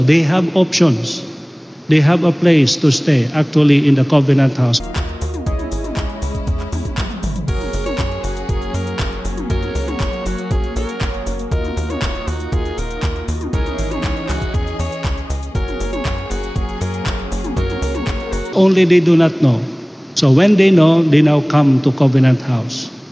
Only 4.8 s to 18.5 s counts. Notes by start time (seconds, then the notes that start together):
Already playing: D#1 D#3 F#3 A#3 F4 F#4 A#4 D#5 F5
4.84 closed hi-hat, cabasa
4.96 D#2, kick, clap, closed hi-hat, cabasa
5.09 closed hi-hat
5.21 D#2, open hi-hat, cabasa
5.34 closed hi-hat, high tom, cabasa
5.46 C#2 G#3 C#4 E4 G#4 C#5 D#5, kick, closed hi-hat, cabasa
5.59 closed hi-hat, high tom, cabasa
5.72 G#1, open hi-hat, cabasa
5.84 closed hi-hat, high tom, cabasa
5.97 C#2, kick, clap, closed hi-hat, cabasa
6.10 closed hi-hat
6.22 C#2, open hi-hat, cabasa
6.35 kick, closed hi-hat, cabasa
6.47 E2, kick, closed hi-hat, cabasa
6.60 clap, closed hi-hat, cabasa
6.72 E2, open hi-hat, high tom, cabasa
6.85 kick, closed hi-hat, high tom, cabasa
6.98 G#1, kick, clap, closed hi-hat, mid tom, cabasa
7.10 closed hi-hat, mid tom, cabasa
7.23 G#1, mid tom, open hi-hat, cabasa
7.36 closed hi-hat, mid tom, cabasa
7.48 F#1 F#3 A#3 C#4 F#4 G#4 A#4 C#5, kick, closed hi-hat, crash, cabasa
7.61 closed hi-hat, high tom, cabasa
7.73 F#1, open hi-hat, cabasa
7.86 C#5, closed hi-hat, high tom, cabasa
7.99 F#2, kick, clap, closed hi-hat, cabasa
8.12 closed hi-hat
8.24 F#1 F#4, open hi-hat, cabasa
8.37 closed hi-hat, cabasa
8.49 F#1 F#4 G#4 A#4 C#5, kick, closed hi-hat, cabasa
8.62 closed hi-hat, cabasa
8.74 F#2 A#4, open hi-hat, cabasa
8.87 closed hi-hat, cabasa
8.99 F#1, kick, clap, closed hi-hat, cabasa
9.12 closed hi-hat
9.25 F#1, open hi-hat, cabasa
9.38 closed hi-hat, high tom, cabasa
9.50 F#2 F#4 G#4 A#4 C#5, kick, closed hi-hat, cabasa
9.63 closed hi-hat, high tom, cabasa
9.75 C#2, open hi-hat, cabasa
9.88 C#5, closed hi-hat, high tom, cabasa
10.00 F#1, kick, clap, closed hi-hat, cabasa
10.13 closed hi-hat
10.26 F#1 F#4, open hi-hat, cabasa
10.38 closed hi-hat, cabasa
10.51 A#1 G#4, kick, closed hi-hat, cabasa
10.64 closed hi-hat, cabasa
10.76 A#1 F#4 G#4 A#4 C#5, open hi-hat, cabasa
10.89 closed hi-hat, cabasa
11.01 F#1, kick, clap, closed hi-hat, cabasa
11.14 closed hi-hat
11.26 F#1, open hi-hat, cabasa
11.39 closed hi-hat, cabasa
11.51 D#2 D#4 F4 F#4 A#4 D#5, kick, closed hi-hat, cabasa
11.65 closed hi-hat, high tom, cabasa
11.77 D#2, open hi-hat, cabasa
11.90 C#5, closed hi-hat, high tom, cabasa
12.02 D#1, kick, clap, closed hi-hat, cabasa
12.15 closed hi-hat
12.27 D#2 F#4, open hi-hat, cabasa
12.40 closed hi-hat, cabasa
12.52 D#2 F4 F#4 G#4 A#4 D#5, kick, closed hi-hat, cabasa
12.65 closed hi-hat, cabasa
12.78 D#1 A#4, open hi-hat, cabasa
12.91 closed hi-hat, cabasa
13.03 D#2, kick, clap, closed hi-hat, cabasa
13.16 closed hi-hat
13.28 D#2, open hi-hat, cabasa
13.41 closed hi-hat, high tom, cabasa
13.53 C#2 E3 C#4 D#4 E4 G#4 A#4 C#5 D#5, kick, closed hi-hat, cabasa
13.66 closed hi-hat, high tom, cabasa
13.79 G#1, open hi-hat, cabasa
13.91 C#5, closed hi-hat, high tom, cabasa
14.04 C#2, kick, clap, closed hi-hat, cabasa
14.17 closed hi-hat
14.29 C#2 F#4, clap, open hi-hat, cabasa
14.41 kick, closed hi-hat, cabasa
14.54 E2 G#4, kick, closed hi-hat, cabasa
14.67 closed hi-hat, cabasa
14.79 E2 C#5, open hi-hat, cabasa
14.92 closed hi-hat, cabasa
15.04 C#2, kick, clap, closed hi-hat, cabasa
15.18 closed hi-hat, cabasa
15.30 C#2, open hi-hat, cabasa
15.43 closed hi-hat, cabasa
15.55 F#1 F#3 A#3 C#4 F#4 G#4 A#4 C#5, kick, closed hi-hat, cabasa
15.68 closed hi-hat, high tom, cabasa
15.80 F#1, open hi-hat, cabasa
15.93 C#5, closed hi-hat, high tom, cabasa
16.05 F#2, kick, clap, closed hi-hat, cabasa
16.18 closed hi-hat
16.31 F#1 F#4, open hi-hat, cabasa
16.43 closed hi-hat, cabasa
16.56 F#1 F#4 G#4 A#4 C#5, kick, closed hi-hat, cabasa
16.69 closed hi-hat, cabasa
16.81 F#2 A#4, open hi-hat, cabasa
16.94 closed hi-hat, cabasa
17.06 F#1, kick, clap, closed hi-hat, cabasa
17.19 closed hi-hat
17.31 F#1, open hi-hat, cabasa
17.44 closed hi-hat, high tom, cabasa
17.57 F#2 F#4 G#4 A#4 C#5, kick, closed hi-hat, cabasa
17.70 closed hi-hat, high tom, cabasa
17.82 C#2, open hi-hat, cabasa
17.95 C#5, closed hi-hat, high tom, cabasa
18.07 F#1, kick, clap, closed hi-hat, cabasa
18.20 closed hi-hat
18.32 F#1 F#4, open hi-hat, cabasa
18.45 closed hi-hat, cabasa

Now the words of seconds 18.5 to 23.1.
Only they do not know. So when they know, they now come to Covenant House.